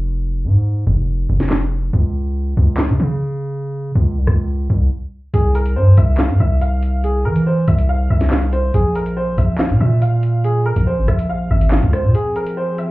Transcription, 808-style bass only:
0, 0, Header, 1, 2, 480
1, 0, Start_track
1, 0, Key_signature, -4, "minor"
1, 0, Tempo, 425532
1, 259, Time_signature, 4, 2, 24, 8
1, 14561, End_track
2, 0, Start_track
2, 0, Title_t, "808-style bass"
2, 0, Program_c, 0, 38
2, 0, Note_on_c, 0, 29, 106
2, 500, Note_on_c, 0, 44, 102
2, 517, Note_off_c, 0, 29, 0
2, 956, Note_off_c, 0, 44, 0
2, 980, Note_on_c, 0, 29, 108
2, 1441, Note_off_c, 0, 29, 0
2, 1460, Note_on_c, 0, 29, 103
2, 2151, Note_off_c, 0, 29, 0
2, 2180, Note_on_c, 0, 37, 106
2, 2871, Note_off_c, 0, 37, 0
2, 2900, Note_on_c, 0, 37, 109
2, 3260, Note_on_c, 0, 49, 97
2, 3277, Note_off_c, 0, 37, 0
2, 3374, Note_off_c, 0, 49, 0
2, 3380, Note_on_c, 0, 49, 101
2, 4417, Note_off_c, 0, 49, 0
2, 4460, Note_on_c, 0, 37, 107
2, 4700, Note_on_c, 0, 36, 103
2, 4717, Note_off_c, 0, 37, 0
2, 4814, Note_off_c, 0, 36, 0
2, 4820, Note_on_c, 0, 37, 108
2, 5281, Note_off_c, 0, 37, 0
2, 5300, Note_on_c, 0, 36, 102
2, 5530, Note_off_c, 0, 36, 0
2, 6020, Note_on_c, 0, 36, 102
2, 6500, Note_on_c, 0, 43, 94
2, 6517, Note_off_c, 0, 36, 0
2, 6728, Note_off_c, 0, 43, 0
2, 6740, Note_on_c, 0, 36, 108
2, 7100, Note_on_c, 0, 43, 98
2, 7117, Note_off_c, 0, 36, 0
2, 7214, Note_off_c, 0, 43, 0
2, 7220, Note_on_c, 0, 36, 105
2, 8180, Note_on_c, 0, 52, 99
2, 8197, Note_off_c, 0, 36, 0
2, 8636, Note_off_c, 0, 52, 0
2, 8660, Note_on_c, 0, 36, 106
2, 9121, Note_off_c, 0, 36, 0
2, 9140, Note_on_c, 0, 36, 100
2, 9831, Note_off_c, 0, 36, 0
2, 9860, Note_on_c, 0, 34, 109
2, 10551, Note_off_c, 0, 34, 0
2, 10580, Note_on_c, 0, 34, 112
2, 10940, Note_on_c, 0, 46, 102
2, 10957, Note_off_c, 0, 34, 0
2, 11054, Note_off_c, 0, 46, 0
2, 11060, Note_on_c, 0, 46, 103
2, 12097, Note_off_c, 0, 46, 0
2, 12140, Note_on_c, 0, 34, 108
2, 12380, Note_on_c, 0, 32, 101
2, 12397, Note_off_c, 0, 34, 0
2, 12494, Note_off_c, 0, 32, 0
2, 12500, Note_on_c, 0, 34, 104
2, 12961, Note_off_c, 0, 34, 0
2, 12980, Note_on_c, 0, 32, 106
2, 13325, Note_off_c, 0, 32, 0
2, 13340, Note_on_c, 0, 37, 104
2, 13580, Note_on_c, 0, 46, 100
2, 13597, Note_off_c, 0, 37, 0
2, 13694, Note_off_c, 0, 46, 0
2, 14561, End_track
0, 0, End_of_file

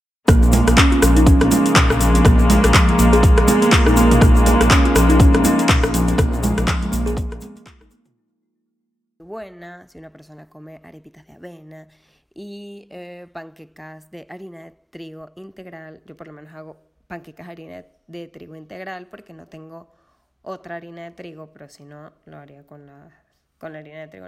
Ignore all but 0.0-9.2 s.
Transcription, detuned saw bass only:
0, 0, Header, 1, 2, 480
1, 0, Start_track
1, 0, Key_signature, -5, "minor"
1, 0, Tempo, 491803
1, 278, Time_signature, 4, 2, 24, 8
1, 8978, End_track
2, 0, Start_track
2, 0, Title_t, "Detuned saw bass"
2, 0, Program_c, 0, 39
2, 275, Note_on_c, 0, 34, 97
2, 594, Note_off_c, 0, 34, 0
2, 654, Note_on_c, 0, 34, 93
2, 729, Note_off_c, 0, 34, 0
2, 997, Note_on_c, 0, 34, 101
2, 1315, Note_off_c, 0, 34, 0
2, 1374, Note_on_c, 0, 34, 90
2, 1449, Note_off_c, 0, 34, 0
2, 1856, Note_on_c, 0, 34, 88
2, 2153, Note_off_c, 0, 34, 0
2, 2193, Note_on_c, 0, 34, 96
2, 2513, Note_off_c, 0, 34, 0
2, 2577, Note_on_c, 0, 34, 97
2, 2650, Note_off_c, 0, 34, 0
2, 2919, Note_on_c, 0, 34, 100
2, 3236, Note_off_c, 0, 34, 0
2, 3300, Note_on_c, 0, 34, 91
2, 3371, Note_off_c, 0, 34, 0
2, 3779, Note_on_c, 0, 34, 86
2, 4074, Note_off_c, 0, 34, 0
2, 4112, Note_on_c, 0, 34, 97
2, 4432, Note_off_c, 0, 34, 0
2, 4497, Note_on_c, 0, 34, 96
2, 4570, Note_off_c, 0, 34, 0
2, 4832, Note_on_c, 0, 34, 100
2, 5152, Note_off_c, 0, 34, 0
2, 5211, Note_on_c, 0, 34, 90
2, 5287, Note_off_c, 0, 34, 0
2, 5695, Note_on_c, 0, 34, 88
2, 5992, Note_off_c, 0, 34, 0
2, 6033, Note_on_c, 0, 34, 94
2, 6353, Note_off_c, 0, 34, 0
2, 6419, Note_on_c, 0, 34, 94
2, 6491, Note_off_c, 0, 34, 0
2, 6760, Note_on_c, 0, 34, 102
2, 7076, Note_off_c, 0, 34, 0
2, 7141, Note_on_c, 0, 34, 92
2, 7212, Note_off_c, 0, 34, 0
2, 7619, Note_on_c, 0, 32, 82
2, 7691, Note_off_c, 0, 32, 0
2, 8978, End_track
0, 0, End_of_file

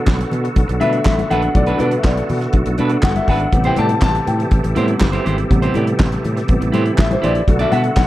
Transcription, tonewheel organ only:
0, 0, Header, 1, 2, 480
1, 0, Start_track
1, 0, Tempo, 493827
1, 1509, Time_signature, 4, 2, 24, 8
1, 7837, End_track
2, 0, Start_track
2, 0, Title_t, "Tonewheel organ"
2, 0, Program_c, 0, 16
2, 0, Note_on_c, 0, 50, 61
2, 0, Note_on_c, 0, 59, 65
2, 0, Note_on_c, 0, 66, 67
2, 0, Note_on_c, 0, 69, 75
2, 3391, Note_off_c, 0, 66, 0
2, 3392, Note_off_c, 0, 50, 0
2, 3392, Note_off_c, 0, 59, 0
2, 3427, Note_on_c, 0, 52, 73
2, 3428, Note_on_c, 0, 67, 59
2, 3432, Note_on_c, 0, 48, 58
2, 7227, Note_off_c, 0, 52, 0
2, 7228, Note_off_c, 0, 67, 0
2, 7229, Note_off_c, 0, 48, 0
2, 7230, Note_off_c, 0, 69, 0
2, 7268, Note_on_c, 0, 50, 73
2, 7270, Note_on_c, 0, 69, 80
2, 7274, Note_on_c, 0, 59, 62
2, 7274, Note_on_c, 0, 66, 62
2, 7837, Note_off_c, 0, 50, 0
2, 7837, Note_off_c, 0, 59, 0
2, 7837, Note_off_c, 0, 66, 0
2, 7837, Note_off_c, 0, 69, 0
2, 7837, End_track
0, 0, End_of_file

